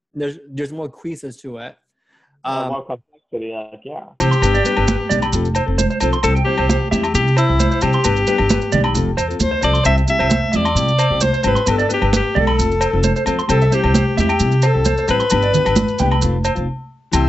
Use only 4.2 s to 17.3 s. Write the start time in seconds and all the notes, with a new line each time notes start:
4.20 E3 C4 E4 G4, low agogo, maracas
4.31 C6, maracas
4.42 G1 G3 B3 D4 G4 B4, muted conga, low agogo, maracas
4.54 D5, maracas
4.64 G3 B3 D4 G4 B4, muted conga, maracas
4.75 G1 B3 D4 G4 B4, low agogo
4.88 high conga, maracas
5.09 B1 G3 B3 D4 G4 D5, high conga, low conga, maracas
5.22 B5, low agogo, maracas
5.32 F1 F3 C4 F4 A4, muted conga, maracas
5.45 maracas
5.55 C5, low agogo, maracas
5.66 F1 C4 A4, muted clean electric guitar stroke
5.78 C5, high conga, maracas
5.90 C5, maracas
6.00 B1 F3 C4 F4 A4 C5, muted conga, low agogo, maracas
6.13 C6, maracas
6.23 C2 G3 C4 E4 G4 A4 C5, muted conga, low agogo, maracas
6.35 G5, maracas
6.44 G3 C4 E4 G4 C5, muted conga
6.49 G4
6.58 C2 C4 E4 G4 C5, low agogo
6.69 C5, high conga, maracas
6.91 E2 G3 C4 E4 G4 E5, high conga, maracas
7.03 muted clean electric guitar stroke, low agogo, maracas
7.13 C3 G3 C4 E4 G4, muted conga, maracas
7.27 maracas
7.37 E4 C5, low agogo, maracas
7.49 C2 C4 G4, muted clean electric guitar stroke
7.60 C5, high conga, maracas
7.71 C5, maracas
7.81 C3 G3 C4 E4 G4 C5, muted conga, low agogo, maracas
7.93 C6, maracas
8.04 G1 B3 G4 B4, muted clean electric guitar stroke, muted conga, low agogo, maracas
8.16 maracas
8.27 G3 B3 D4 G4 B4, muted conga, maracas
8.38 G1 B3 D4 G4, muted clean electric guitar stroke, low agogo
8.49 B4, high conga, maracas
8.61 maracas
8.71 B1 G3 B3 D4 G4 D5, high conga, low conga, maracas
8.84 B5, low agogo
8.94 F1 F3 C4 F4 A4, muted conga, maracas
9.17 E2 C5, low agogo, maracas
9.28 C4 F4 A4, maracas
9.39 D2 C5, high conga, maracas
9.51 C5
9.61 C2 F3 C4 F4 A4 C5 D5, muted conga, low agogo, maracas
9.73 C6, maracas
9.84 C2 G3 C4 E4 G4 C5 E5, muted conga, low agogo, maracas
9.96 E5, maracas
10.07 G3 C4 E4 G4 E5, muted conga, maracas
10.19 C2 C4 E4 G4 C5, low agogo
10.29 C5, high conga, maracas
10.52 E2 G3 C4 E4 D5 E5, high conga, maracas
10.56 G4
10.65 C6, low agogo, maracas
10.75 C3 G3 C4 E4 G4, muted conga, maracas
10.88 maracas
10.98 C5, low agogo, maracas
11.10 C2 E4 G4
11.14 C4
11.21 C5, high conga, maracas
11.33 C5, maracas
11.43 G#1 G3 C4 E4 G4 C5, muted conga, low agogo, maracas
11.47 B4
11.55 C6, maracas
11.66 G1 B3 D4 G4 B4, muted conga, low agogo, maracas
11.70 A4
11.78 D5, maracas
11.88 B3 D4 G4 B4, muted conga, maracas
11.93 G4
12.00 G1 D4 G4 B4, low agogo
12.13 G4 B4, high conga, maracas
12.34 B1 B3 G4 D5, muted clean electric guitar stroke, high conga, low conga
12.39 A4
12.47 B5, low agogo
12.57 F1 C4 F4 A4, muted clean electric guitar stroke, muted conga, maracas
12.71 maracas
12.81 C5, low agogo, maracas
12.91 F1 C4 F4 A4
13.03 C5, high conga, maracas
13.16 C5, maracas
13.25 F2 F3 C4 F4 A4 C5, muted conga, low agogo, maracas
13.39 C6, maracas
13.47 C2 G3 C4 G4 A4 C5, muted clean electric guitar stroke, muted conga, low agogo, maracas
13.61 E5, maracas
13.70 G3 C4 E4 G4 C5, muted conga, maracas
13.82 C2 C4 E4 G4 C5, low agogo
13.94 C5, high conga, maracas
14.16 E2 G3 C4 E4 G4 E5, high conga, maracas
14.20 G4
14.29 G5, low agogo, maracas
14.39 C3 G3 C4 E4 G4, muted conga, maracas
14.52 maracas
14.62 C5, low agogo, maracas
14.67 A4
14.74 C2 C4 E4 G4
14.85 C5, high conga, maracas
14.98 C5, maracas
15.08 A1 G3 C4 E4 G4 B4 C5, muted conga, low agogo, maracas
15.20 C6, maracas
15.30 G1 B3 D4 G4 B4, muted conga, low agogo, maracas
15.42 D5, maracas
15.53 B3 D4 G4 B4, muted conga, low conga, maracas
15.65 G1 D4 G4 B4, low agogo, maracas
15.76 B4, high conga, maracas
15.88 maracas
15.99 C2 B3 D4 G5, high conga, low conga, maracas
16.03 G4
16.11 B5, low agogo
16.21 F1 A3 C4 F4, muted conga, maracas
16.44 C5, low agogo, maracas
16.55 F1 C4 F4, maracas
17.12 C2 E3 C4 E4 G4 E5 G5 C6, muted conga, low agogo, maracas